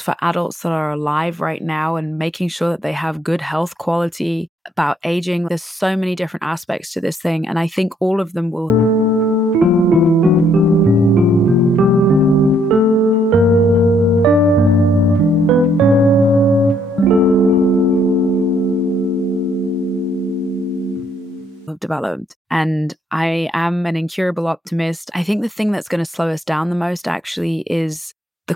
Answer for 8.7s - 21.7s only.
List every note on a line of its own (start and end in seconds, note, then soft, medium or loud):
8.70 8.81 A#2 medium
8.70 9.52 A3 medium
8.70 8.82 D4 medium
8.70 9.52 A4 loud
9.55 9.61 E4 medium
9.61 9.91 F3 medium
9.61 10.05 G3 medium
9.61 10.05 A#3 soft
9.61 10.05 F4 medium
9.92 10.22 E3 medium
9.92 10.21 E4 medium
10.23 10.82 E3 medium
10.23 10.39 F#3 medium
10.23 10.83 G#3 soft
10.23 10.83 D4 medium
10.23 10.37 F#4 medium
10.54 10.85 G3 medium
10.54 11.74 G4 medium
10.85 11.44 A2 medium
10.85 11.45 G3 soft
10.85 11.45 C#4 medium
11.17 11.46 F3 medium
11.17 11.75 F4 medium
11.47 12.06 C3 medium
11.47 12.06 F3 soft
11.47 12.07 A#3 medium
11.78 12.08 G3 medium
11.78 12.74 G4 medium
12.09 12.52 D3 medium
12.09 12.53 G3 soft
12.09 12.53 C4 medium
12.71 13.30 A3 medium
12.71 13.35 A4 medium
13.32 14.53 G2 medium
13.32 14.53 F3 soft
13.32 14.22 A#3 medium
13.32 14.28 A#4 medium
14.25 15.15 D4 medium
14.25 15.14 D5 medium
14.56 15.15 G2 medium
14.56 15.16 F3 soft
14.56 15.16 A#3 medium
15.19 15.77 E3 soft
15.19 15.78 G#3 soft
15.19 15.78 D4 medium
15.49 15.65 B3 medium
15.49 15.63 B4 medium
15.80 16.69 A2 medium
15.80 16.70 G3 soft
15.80 16.70 C#4 medium
15.80 16.69 C#5 medium
16.99 20.95 G3 medium
17.03 20.97 C4 medium
17.07 20.99 F4 medium
17.07 21.01 A4 medium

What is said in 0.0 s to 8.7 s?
for adults that are alive right now and making sure that they have good health quality about aging. There's so many different aspects to this thing. And I think all of them will